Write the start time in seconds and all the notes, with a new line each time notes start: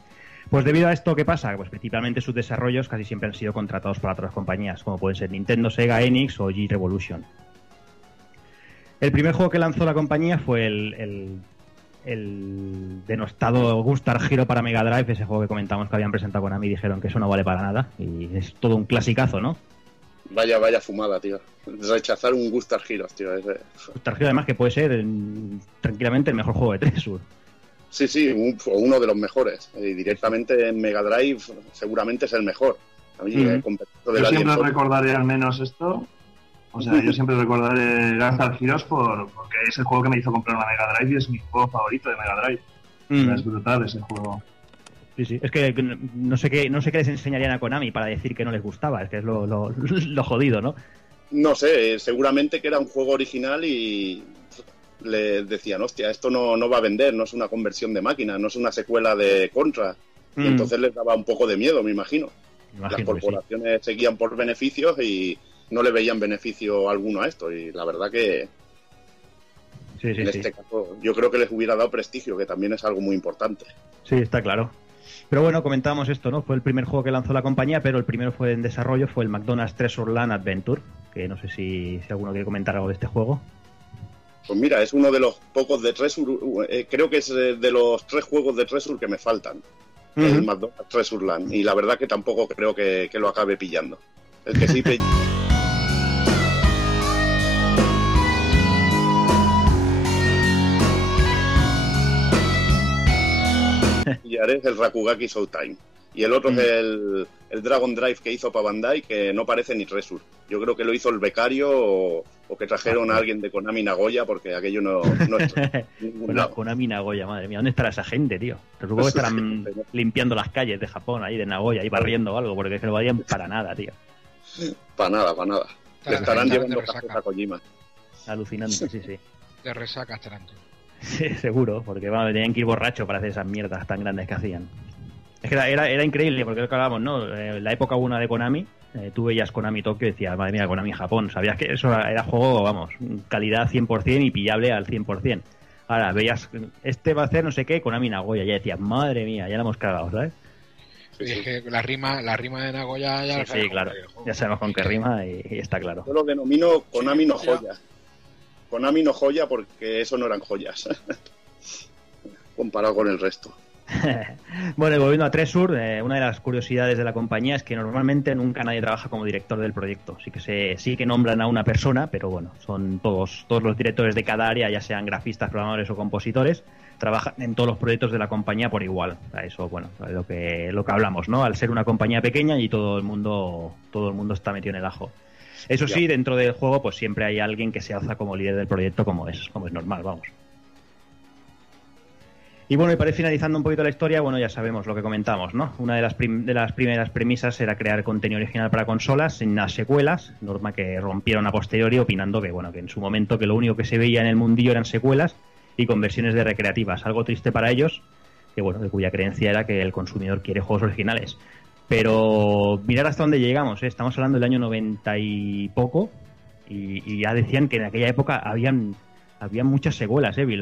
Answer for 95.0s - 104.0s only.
Already playing: F#1 F#2 C#3 F#3 C#5
95.11 C#5, kick, open hi-hat, tambourine
95.50 A#1 F#5, kick, open hi-hat
95.70 tambourine
95.88 C#2, open hi-hat, tambourine
96.26 F#1 E5, snare, open hi-hat, tambourine
96.46 tambourine
96.63 G#1 G#2 D#3 G#3 D#5, kick, open hi-hat, tambourine
96.83 tambourine
97.01 G#1 D#5, open hi-hat, tambourine
97.39 G#1, open hi-hat, tambourine
97.59 tambourine
97.76 G#1 C#5, snare, open hi-hat, tambourine
98.15 D#2 B4, kick, open hi-hat, tambourine
98.53 F#2 B4, kick, open hi-hat
98.72 tambourine
98.91 G#2, open hi-hat, tambourine
99.28 F1 G#2 D#3, snare, open hi-hat, tambourine
99.33 G#3
99.47 tambourine
99.67 F#1 F#2 C#3, kick, open hi-hat, tambourine
99.71 F#3
99.87 tambourine
100.05 F#1 A#4, open hi-hat, tambourine
100.24 snare
100.42 F#2, open hi-hat, tambourine
100.61 tambourine
100.79 F#1 C#5, snare, open hi-hat, tambourine
101.18 C#5, kick, open hi-hat, tambourine
101.26 B4
101.34 C#5
101.56 A#1 F#5, kick, open hi-hat
101.76 tambourine
101.94 C#2, open hi-hat, tambourine
102.31 F#1 F#2 C#3 F#3 E5, snare, open hi-hat, tambourine
102.51 tambourine
102.69 C#2, kick, open hi-hat, tambourine
103.06 E1 E2 B2 E3 F#5, kick, open hi-hat, tambourine
103.27 tambourine
103.44 E1, open hi-hat, tambourine
103.65 tambourine
103.82 E1, snare, open hi-hat, tambourine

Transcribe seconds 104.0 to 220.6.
pillaré es el Rakugaki Showtime. Y el otro Mm. es el, el Dragon Drive que hizo para Bandai, que no parece ni Treasure. Yo creo que lo hizo el becario o, o que trajeron a alguien de Konami Nagoya, porque aquello no, no es lado. Konami Nagoya, madre mía, ¿dónde estará esa gente, tío? Supongo que estarán limpiando las calles de Japón, ahí de Nagoya, ahí barriendo o algo, porque es que no vayan para nada, tío. Para nada, para nada. Estarán- Le estarán llevando a Kojima. Alucinante, sí, sí. De resaca estarán. Sí, seguro, porque vamos, tenían que ir borrachos para hacer esas mierdas tan grandes que hacían. Es que era, era, era increíble, porque lo que hablábamos, ¿no? Eh, la época una de Konami, eh, tú veías Konami Tokio y decías, madre mía, Konami Japón, sabías que eso era, era juego, vamos, calidad 100% y pillable al 100%. Ahora, veías, este va a hacer no sé qué, Konami Nagoya, ya decías, madre mía, ya la hemos cagado, ¿sabes? Y es que la rima, la rima de Nagoya ya la Sí, sabemos claro, ya sabemos con qué rima y, y está claro. Yo lo denomino Konami no joya. Konami no joya porque eso no eran joyas. Comparado con el resto. Bueno, y volviendo a Tresur, eh, una de las curiosidades de la compañía es que normalmente nunca nadie trabaja como director del proyecto. Sí que se, sí que nombran a una persona, pero bueno, son todos, todos los directores de cada área, ya sean grafistas, programadores o compositores, trabajan en todos los proyectos de la compañía por igual. Eso, bueno, lo que, lo que hablamos, ¿no? Al ser una compañía pequeña y todo el mundo, todo el mundo está metido en el ajo. Eso sí, dentro del juego, pues siempre hay alguien que se alza como líder del proyecto, como es, como es normal, vamos. Y bueno, y para ir finalizando un poquito la historia, bueno, ya sabemos lo que comentamos, ¿no? Una de las, prim- de las primeras premisas era crear contenido original para consolas sin las secuelas, norma que rompieron a posteriori opinando que, bueno, que en su momento que lo único que se veía en el mundillo eran secuelas y conversiones de recreativas, algo triste para ellos, que bueno, de cuya creencia era que el consumidor quiere juegos originales. Pero mirar hasta dónde llegamos, ¿eh? estamos hablando del año 90 y poco, y, y ya decían que en aquella época habían, habían muchas secuelas, ¿eh, Bill?